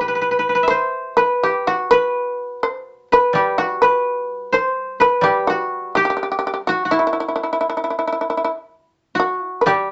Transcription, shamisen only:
0.00 0.64 B4 medium
0.68 1.13 C5 medium
1.17 1.40 B4 medium
1.43 1.65 G4 medium
1.67 1.89 F#4 medium
1.91 2.59 B4 medium
2.63 3.08 C5 medium
3.13 3.34 B4 medium
3.35 3.57 G4 medium
3.58 3.80 F#4 medium
3.82 4.49 B4 medium
4.54 4.98 C5 medium
5.01 5.23 B4 medium
5.24 5.46 G4 medium
5.47 5.92 F#4 medium
5.95 6.02 G4 medium
6.05 6.09 G4 soft
6.10 6.16 G4 medium
6.17 6.22 G4 soft
6.23 6.30 G4 soft
6.32 6.38 G4 soft
6.39 6.46 G4 soft
6.47 6.52 G4 soft
6.54 6.61 G4 soft
6.67 6.90 F#4 medium
6.91 6.98 E4 medium
6.99 7.06 E4 soft
7.07 7.12 E4 soft
7.13 7.19 E4 soft
7.20 7.27 E4 soft
7.28 7.34 E4 soft
7.36 7.42 E4 soft
7.43 7.51 E4 soft
7.53 7.59 E4 soft
7.61 7.67 E4 soft
7.70 7.76 E4 soft
7.77 7.83 E4 soft
7.84 7.89 E4 soft
7.90 7.97 E4 soft
7.99 8.05 E4 soft
8.07 8.11 E4 soft
8.12 8.20 E4 soft
8.21 8.28 E4 soft
8.30 8.36 E4 soft
8.37 8.43 E4 soft
8.45 8.52 E4 soft
9.20 9.45 F#4 medium
9.45 9.58 E4 medium
9.61 9.67 B4 soft
9.67 9.92 G4 medium

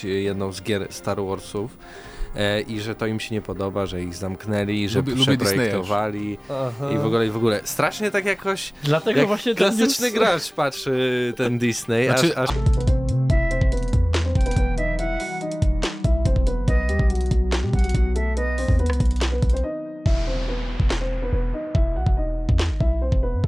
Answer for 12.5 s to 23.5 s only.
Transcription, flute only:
13.30 13.69 E5 loud
14.35 14.75 G5 medium
14.78 14.98 E5 loud
14.99 15.39 F#5 loud
16.68 17.07 D#5 loud
17.74 18.13 F#5 medium
18.16 18.36 E5 medium
18.36 18.76 D#5 loud

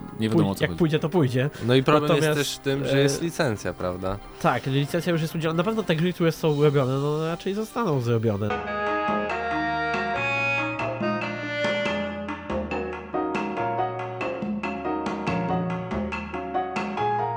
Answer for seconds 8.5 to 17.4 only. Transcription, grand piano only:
8.50 8.79 G#3 medium
8.50 8.79 G#4 medium
8.87 9.22 D#4 medium
8.87 9.22 D#5 medium
9.30 9.47 F#3 medium
9.30 9.47 F#4 medium
9.51 9.86 D#3 medium
9.51 9.86 D#4 medium
9.93 10.29 F#3 medium
9.93 10.29 F#4 medium
10.37 10.54 A#3 medium
10.37 10.54 A#4 medium
10.57 10.93 D#4 medium
10.57 10.93 D#5 medium
11.00 11.35 F3 medium
11.00 11.36 F4 medium
11.43 11.78 D4 medium
11.43 11.78 D5 medium
11.85 12.21 G#3 medium
11.85 12.21 G#4 medium
12.28 12.63 D4 medium
12.28 12.64 D5 medium
12.71 12.89 F#3 medium
12.71 12.89 F#4 medium
13.13 14.18 F#3 medium
13.13 14.19 C#4 medium
13.13 13.54 D#4 medium
13.13 13.54 F#4 medium
13.13 13.54 A#4 medium
13.13 13.54 D#5 medium
13.13 13.55 F5 medium
13.57 13.78 F4 medium
13.57 13.78 A#4 medium
13.57 13.77 C#5 medium
13.57 13.78 F5 medium
13.78 14.39 F#4 medium
13.78 14.38 C#5 medium
13.78 14.39 D#5 medium
13.78 14.38 F#5 medium
14.20 14.40 F#3 soft
14.20 14.40 C#4 soft
14.20 14.40 F4 soft
14.63 16.30 F#3 medium
14.63 16.30 C#4 medium
14.63 15.26 F5 medium
14.85 15.25 D#4 medium
14.85 15.25 F#4 medium
14.85 15.25 A#4 medium
14.85 15.25 D#5 medium
15.28 15.49 F4 medium
15.28 15.49 A#4 medium
15.28 15.48 C#5 medium
15.28 15.49 F5 medium
15.49 16.10 F#4 medium
15.49 16.10 C#5 medium
15.49 16.10 D#5 medium
15.49 16.09 F#5 medium
16.33 16.95 F#3 medium
16.33 16.95 C#4 soft
16.33 16.95 F5 medium
16.54 16.95 F#4 medium
16.54 16.95 C#5 medium
16.54 16.95 D#5 medium
16.54 16.95 F#5 medium
16.97 17.19 G#4 medium
16.97 17.19 G#5 loud
17.19 17.36 A#4 medium
17.19 17.36 F5 medium
17.19 17.36 F#5 medium
17.19 17.36 A#5 medium

